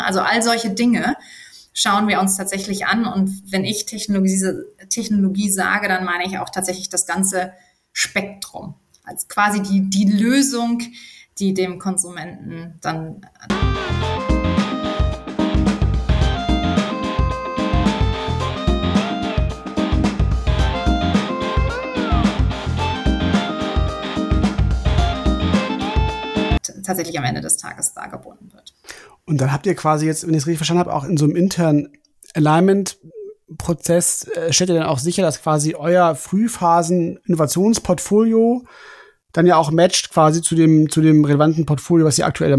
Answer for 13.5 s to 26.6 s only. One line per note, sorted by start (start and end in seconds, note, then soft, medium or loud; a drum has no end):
13.50 13.68 C4 medium
13.50 13.63 G4 medium
13.50 13.88 G4 medium
13.50 13.62 A4 medium
13.50 26.57 A4 medium
13.50 13.62 D#5 medium
13.50 26.57 F5 medium
13.50 26.57 G5 medium
13.50 20.56 D#6 medium
13.62 13.72 G1 medium
13.62 muted overdriven electric guitar stroke soft
13.62 kick medium
13.74 13.87 C4 medium
13.74 13.87 G4 medium
13.74 13.87 A4 medium
13.74 13.88 D#5 medium
13.74 open hi-hat medium
13.88 14.02 E1 loud
13.88 13.95 C4 soft
13.88 13.96 D#4 soft
13.88 14.04 F4 medium
13.88 muted overdriven electric guitar stroke soft
13.88 snare soft
14.01 14.14 F1 loud
14.01 14.17 C4 medium
14.01 14.17 G4 medium
14.01 14.16 A4 medium
14.01 14.20 A4 medium
14.01 14.15 D#5 loud
14.01 closed hi-hat medium
14.17 14.59 C5 medium
14.17 muted overdriven electric guitar stroke soft
14.17 snare soft
14.29 14.50 G3 medium
14.29 14.50 A3 medium
14.29 14.50 C4 medium
14.29 14.50 D#4 loud
14.29 muted overdriven electric guitar stroke soft
14.29 muted picked electric bass stroke soft
14.29 kick medium
14.29 closed hi-hat medium
14.44 14.54 F2 loud
14.44 14.55 C4 soft
14.44 14.55 G4 medium
14.44 14.54 A4 medium
14.44 14.54 D#5 medium
14.56 14.72 C4 medium
14.56 14.72 G4 medium
14.56 14.72 A4 medium
14.56 15.12 D#5 medium
14.56 14.71 D#5 medium
14.56 snare loud
14.56 closed hi-hat medium
14.72 14.91 G3 medium
14.72 14.91 A3 medium
14.72 14.91 C4 medium
14.72 14.91 D#4 medium
14.72 muted overdriven electric guitar stroke soft
14.84 14.96 C4 medium
14.84 14.97 G4 medium
14.84 14.97 A4 medium
14.84 14.97 D#5 medium
14.84 muted picked electric bass stroke soft
14.84 open hi-hat soft
15.00 15.09 F1 medium
15.00 muted overdriven electric guitar stroke soft
15.00 kick medium
15.12 15.19 C4 soft
15.12 15.19 D#4 soft
15.12 muted overdriven electric guitar stroke soft
15.12 closed hi-hat medium
15.27 15.33 C4 medium
15.27 15.33 D#4 medium
15.27 muted overdriven electric guitar stroke soft
15.27 snare soft
15.39 15.73 G3 loud
15.39 15.73 A3 loud
15.39 15.73 C4 medium
15.39 15.55 C4 medium
15.39 15.73 D#4 loud
15.39 15.55 G4 medium
15.39 15.54 A4 medium
15.39 15.54 D#5 medium
15.39 muted picked electric bass stroke soft
15.39 closed hi-hat medium
15.54 15.64 F1 medium
15.54 muted overdriven electric guitar stroke soft
15.54 kick medium
15.54 snare soft
15.66 muted overdriven electric guitar stroke soft
15.66 snare loud
15.66 closed hi-hat medium
15.82 15.91 G1 medium
15.82 muted overdriven electric guitar stroke soft
15.82 kick medium
15.94 kick medium
15.94 open hi-hat medium
16.09 16.22 E1 medium
16.09 16.15 C4 soft
16.09 16.20 C4 medium
16.09 16.15 D#4 soft
16.09 16.21 G4 medium
16.09 16.21 A4 medium
16.09 16.22 D#5 medium
16.09 kick loud
16.09 snare soft
16.21 16.33 F1 loud
16.21 16.37 C4 medium
16.21 16.37 G4 medium
16.21 16.36 A4 medium
16.21 16.35 D#5 medium
16.21 16.37 G5 loud
16.21 kick loud
16.21 closed hi-hat medium
16.36 16.78 F5 loud
16.36 muted overdriven electric guitar stroke soft
16.36 snare soft
16.48 16.69 G3 medium
16.48 16.69 A3 medium
16.48 16.69 C4 medium
16.48 16.69 D#4 loud
16.48 muted picked electric bass stroke soft
16.48 muted overdriven electric guitar stroke soft
16.48 kick medium
16.48 closed hi-hat medium
16.63 16.73 F2 loud
16.63 16.74 C4 soft
16.63 16.74 G4 soft
16.63 16.74 A4 medium
16.63 16.73 D#5 medium
16.76 16.92 C4 medium
16.76 16.91 G4 loud
16.76 16.90 A4 loud
16.76 16.93 D#5 medium
16.76 16.90 D#5 loud
16.76 snare loud
16.76 closed hi-hat medium
16.91 17.10 G3 medium
16.91 17.10 A3 medium
16.91 17.10 C4 medium
16.91 17.10 D#4 medium
16.91 17.29 C5 loud
16.91 muted overdriven electric guitar stroke soft
17.03 17.15 C4 medium
17.03 17.16 G4 medium
17.03 17.16 A4 medium
17.03 17.17 D#5 medium
17.03 muted picked electric bass stroke soft
17.03 closed hi-hat medium
17.18 17.28 F1 medium
17.18 muted overdriven electric guitar stroke soft
17.18 kick medium
17.30 17.38 C4 soft
17.30 17.38 D#4 soft
17.30 17.87 C5 medium
17.30 muted overdriven electric guitar stroke soft
17.30 closed hi-hat medium
17.45 17.52 C4 medium
17.45 17.52 F4 medium
17.45 muted overdriven electric guitar stroke soft
17.57 17.92 G3 medium
17.57 17.92 A3 medium
17.57 17.70 C4 medium
17.57 17.92 C4 medium
17.57 17.92 D#4 medium
17.57 17.71 G4 medium
17.57 17.71 A4 medium
17.57 17.71 D#5 medium
17.57 muted picked electric bass stroke soft
17.57 snare soft
17.57 closed hi-hat medium
17.73 17.83 F1 medium
17.73 17.84 C4 medium
17.73 17.84 G4 medium
17.73 17.83 A4 medium
17.73 17.83 F5 medium
17.73 kick medium
17.85 18.01 C4 medium
17.85 18.00 G4 medium
17.85 18.40 A4 medium
17.85 18.00 A4 medium
17.85 17.99 D#5 medium
17.85 snare loud
17.85 closed hi-hat medium
18.00 18.10 G1 medium
18.00 muted overdriven electric guitar stroke medium
18.00 kick medium
18.00 snare soft
18.13 18.25 C4 medium
18.13 18.26 G4 medium
18.13 18.26 A4 medium
18.13 18.26 D#5 medium
18.13 open hi-hat medium
18.28 18.40 E1 medium
18.28 18.34 C4 soft
18.28 18.34 D#4 soft
18.28 muted overdriven electric guitar stroke soft
18.28 snare soft
18.40 18.52 F1 loud
18.40 18.61 C4 medium
18.40 18.56 G4 medium
18.40 18.55 A4 medium
18.40 18.48 C5 medium
18.40 18.55 D#5 loud
18.40 closed hi-hat medium
18.56 18.93 D#5 loud
18.56 muted overdriven electric guitar stroke soft
18.56 snare soft
18.67 18.89 G3 medium
18.67 18.89 A3 medium
18.67 18.89 C4 medium
18.67 18.89 F4 medium
18.67 muted picked electric bass stroke soft
18.67 muted overdriven electric guitar stroke soft
18.67 kick loud
18.67 closed hi-hat medium
18.83 18.93 F2 loud
18.83 18.94 C4 soft
18.83 18.94 G4 medium
18.83 18.93 A4 medium
18.83 18.93 D#5 medium
18.95 19.11 C4 medium
18.95 19.11 G4 medium
18.95 19.11 A4 loud
18.95 19.10 D#5 loud
18.95 19.47 F5 medium
18.95 snare loud
18.95 closed hi-hat medium
19.10 19.30 G3 medium
19.10 19.30 A3 medium
19.10 19.29 C4 medium
19.10 19.30 D#4 medium
19.10 muted overdriven electric guitar stroke soft
19.22 19.35 C4 medium
19.22 19.35 G4 medium
19.22 19.36 A4 medium
19.22 19.36 D#5 medium
19.22 muted picked electric bass stroke soft
19.22 closed hi-hat medium
19.38 19.47 F1 medium
19.38 muted overdriven electric guitar stroke soft
19.38 kick medium
19.50 19.57 C4 soft
19.50 19.58 D#4 soft
19.50 muted overdriven electric guitar stroke soft
19.50 closed hi-hat medium
19.65 19.71 C4 medium
19.65 19.71 D#4 medium
19.65 muted overdriven electric guitar stroke soft
19.65 snare soft
19.77 20.11 G3 loud
19.77 20.11 A3 medium
19.77 20.11 C4 medium
19.77 19.93 C4 medium
19.77 20.11 D#4 loud
19.77 19.94 G4 medium
19.77 19.93 A4 medium
19.77 19.92 D#5 medium
19.77 muted picked electric bass stroke soft
19.77 closed hi-hat medium
19.92 20.02 F1 medium
19.92 muted overdriven electric guitar stroke soft
19.92 kick medium
19.92 snare soft
20.04 muted overdriven electric guitar stroke soft
20.04 snare loud
20.04 closed hi-hat medium
20.20 20.29 G1 medium
20.20 muted overdriven electric guitar stroke soft
20.20 kick loud
20.31 kick medium
20.31 open hi-hat medium
20.47 20.59 E1 medium
20.47 20.54 C4 soft
20.47 20.58 C4 medium
20.47 20.54 D#4 soft
20.47 20.59 G4 medium
20.47 20.60 A4 medium
20.47 20.60 D#5 medium
20.47 kick medium
20.59 20.71 F1 loud
20.59 20.81 D#3 loud
20.59 20.81 C4 loud
20.59 20.75 C4 medium
20.59 20.75 G4 medium
20.59 20.81 A4 loud
20.59 20.74 A4 medium
20.59 20.73 D#5 medium
20.59 20.66 G5 loud
20.59 26.57 F6 medium
20.59 kick loud
20.59 closed hi-hat medium
20.74 20.83 C5 medium
20.74 21.11 F5 loud
20.74 muted overdriven electric guitar stroke soft
20.74 snare soft
20.85 21.08 G3 medium
20.85 21.08 A3 medium
20.85 21.08 C4 medium
20.85 21.08 D#4 loud
20.85 muted overdriven electric guitar stroke soft
20.85 muted picked electric bass stroke soft
20.85 kick loud
20.85 closed hi-hat medium
21.01 21.12 F2 loud
21.01 21.12 A3 medium
21.01 21.12 C4 soft
21.01 21.12 G4 medium
21.01 21.12 A4 medium
21.01 21.12 C5 medium
21.01 21.11 D#5 medium
21.13 21.23 D#3 medium
21.13 21.29 C4 medium
21.13 21.23 C4 medium
21.13 21.29 G4 medium
21.13 21.23 A4 loud
21.13 21.28 A4 medium
21.13 21.32 D#5 medium
21.13 21.28 D#5 medium
21.13 snare loud
21.13 closed hi-hat medium
21.29 21.49 G3 medium
21.29 21.49 A3 medium
21.29 21.49 C4 medium
21.29 21.49 F4 medium
21.29 21.69 C5 medium
21.29 muted overdriven electric guitar stroke soft
21.41 21.93 A3 loud
21.41 21.54 C4 medium
21.41 21.93 G4 medium
21.41 21.54 G4 medium
21.41 21.54 A4 medium
21.41 21.93 C5 loud
21.41 21.55 D#5 medium
21.41 muted picked electric bass stroke soft
21.41 closed hi-hat medium
21.56 21.67 F1 medium
21.56 muted overdriven electric guitar stroke soft
21.56 kick medium
21.68 21.77 C4 soft
21.68 21.77 D#4 soft
21.68 22.21 C5 medium
21.68 muted overdriven electric guitar stroke soft
21.68 closed hi-hat medium
21.83 21.90 C4 medium
21.83 21.91 D#4 medium
21.83 muted overdriven electric guitar stroke soft
21.95 22.30 G3 medium
21.95 22.30 A3 medium
21.95 22.08 C4 medium
21.95 22.30 C4 medium
21.95 22.30 D#4 medium
21.95 22.09 G4 medium
21.95 22.09 A4 medium
21.95 22.09 D#5 medium
21.95 muted picked electric bass stroke soft
21.95 snare soft
21.95 closed hi-hat medium
22.10 22.21 F1 medium
22.10 22.21 C4 medium
22.10 22.21 G4 medium
22.10 22.21 A4 medium
22.10 22.21 F5 medium
22.10 kick medium
22.23 22.39 C4 medium
22.23 22.38 G4 medium
22.23 22.38 A4 medium
22.23 22.37 D#5 medium
22.23 snare loud
22.23 closed hi-hat medium
22.38 22.49 G1 medium
22.38 muted overdriven electric guitar stroke medium
22.38 kick loud
22.50 22.63 C4 medium
22.50 22.64 G4 medium
22.50 22.64 A4 medium
22.50 22.64 D#5 medium
22.50 open hi-hat medium
22.65 22.79 E1 medium
22.65 22.73 C4 soft
22.65 22.73 D#4 soft
22.65 muted overdriven electric guitar stroke medium
22.65 snare soft
22.77 22.91 F1 medium
22.77 23.00 D#3 loud
22.77 22.99 C4 medium
22.77 23.00 C4 medium
22.77 22.93 G4 loud
22.77 23.00 A4 loud
22.77 22.93 A4 medium
22.77 22.92 D#5 loud
22.77 22.97 A5 loud
22.77 closed hi-hat medium
22.93 23.36 G5 loud
22.93 muted overdriven electric guitar stroke soft
22.93 snare soft
23.05 23.27 G3 medium
23.05 23.27 A3 medium
23.05 23.27 C4 medium
23.05 23.27 D#4 loud
23.05 muted overdriven electric guitar stroke soft
23.05 muted picked electric bass stroke soft
23.05 kick medium
23.05 closed hi-hat medium
23.20 23.31 F2 loud
23.20 23.31 A3 medium
23.20 23.31 C4 soft
23.20 23.31 G4 medium
23.20 23.31 A4 medium
23.20 23.31 C5 medium
23.20 23.31 D#5 medium
23.32 23.42 D#3 medium
23.32 23.49 C4 medium
23.32 23.42 C4 medium
23.32 23.48 G4 medium
23.32 23.42 A4 medium
23.32 23.48 A4 medium
23.32 23.47 D#5 medium
23.32 23.52 F5 medium
23.32 snare loud
23.32 closed hi-hat medium
23.48 23.68 G3 medium
23.48 23.68 A3 medium
23.48 23.68 C4 medium
23.48 23.68 D#4 medium
23.48 23.88 D#5 loud
23.48 muted overdriven electric guitar stroke soft
23.59 24.12 D#3 loud
23.59 23.72 C4 medium
23.59 24.13 C4 medium
23.59 23.73 G4 medium
23.59 24.12 G4 loud
23.59 23.73 A4 medium
23.59 23.73 D#5 medium
23.59 muted picked electric bass stroke soft
23.59 closed hi-hat medium
23.75 23.86 F1 medium
23.75 muted overdriven electric guitar stroke soft
23.75 kick medium
23.87 23.96 C4 soft
23.87 23.96 D#4 soft
23.87 24.40 D#5 medium
23.87 muted overdriven electric guitar stroke soft
23.87 closed hi-hat medium
24.03 24.10 C4 medium
24.03 24.14 C4 medium
24.03 24.10 D#4 medium
24.03 24.15 G4 medium
24.03 24.15 A4 medium
24.03 24.16 D#5 medium
24.03 snare soft
24.16 24.50 G3 medium
24.16 24.50 A3 medium
24.16 24.50 C4 medium
24.16 24.50 D#4 medium
24.16 muted overdriven electric guitar stroke medium
24.16 muted picked electric bass stroke soft
24.16 closed hi-hat medium
24.30 24.41 F1 medium
24.30 muted overdriven electric guitar stroke soft
24.30 kick medium
24.30 snare soft
24.43 muted overdriven electric guitar stroke soft
24.43 muted picked electric bass stroke soft
24.43 snare loud
24.43 closed hi-hat medium
24.58 24.68 G1 medium
24.58 muted overdriven electric guitar stroke soft
24.58 kick loud
24.71 kick medium
24.71 open hi-hat medium
24.85 24.98 E1 loud
24.85 24.92 C4 soft
24.85 24.97 C4 medium
24.85 24.92 D4 soft
24.85 24.97 G4 medium
24.85 24.98 A4 medium
24.85 24.98 D#5 medium
24.85 kick medium
24.85 snare soft
24.98 25.10 F1 loud
24.98 25.19 C4 medium
24.98 25.13 G4 loud
24.98 25.13 A4 medium
24.98 25.12 D#5 loud
24.98 25.15 F5 medium
24.98 kick loud
24.98 closed hi-hat medium
25.13 25.56 D#5 medium
25.13 muted overdriven electric guitar stroke medium
25.13 snare soft
25.25 25.47 G3 loud
25.25 25.47 A3 medium
25.25 25.47 C4 medium
25.25 25.47 D#4 loud
25.25 muted overdriven electric guitar stroke soft
25.25 muted picked electric bass stroke soft
25.25 kick medium
25.25 closed hi-hat medium
25.40 25.51 F2 loud
25.40 25.51 C4 soft
25.40 25.51 G4 soft
25.40 25.51 A4 medium
25.40 25.50 D#5 medium
25.52 25.73 C4 medium
25.52 25.68 G4 medium
25.52 25.68 A4 loud
25.52 25.69 C5 loud
25.52 25.67 D#5 medium
25.52 snare loud
25.52 closed hi-hat medium
25.68 25.88 G3 medium
25.68 25.88 A3 medium
25.68 25.88 C4 medium
25.68 25.88 D#4 medium
25.68 25.75 A4 medium
25.68 muted overdriven electric guitar stroke soft
25.80 25.92 C4 medium
25.80 25.93 G4 medium
25.80 25.93 A4 medium
25.80 26.57 A4 loud
25.80 25.94 D#5 medium
25.80 muted picked electric bass stroke soft
25.80 closed hi-hat medium
25.95 26.06 F1 medium
25.95 muted overdriven electric guitar stroke soft
25.95 kick medium
26.08 26.16 C4 soft
26.08 26.16 D#4 soft
26.08 muted overdriven electric guitar stroke soft
26.08 closed hi-hat medium
26.23 26.29 C4 medium
26.23 26.29 D4 medium
26.23 muted overdriven electric guitar stroke soft
26.35 26.57 G3 medium
26.35 26.57 A3 medium
26.35 26.48 C4 medium
26.35 26.57 C4 medium
26.35 26.57 D#4 loud
26.35 26.48 G4 medium
26.35 26.48 A4 medium
26.35 26.49 D#5 medium
26.35 muted picked electric bass stroke soft
26.35 snare soft
26.35 closed hi-hat medium
26.50 26.57 F1 medium
26.50 26.57 C4 medium
26.50 26.57 G4 medium
26.50 26.57 A4 medium
26.50 26.57 F5 medium
26.50 kick medium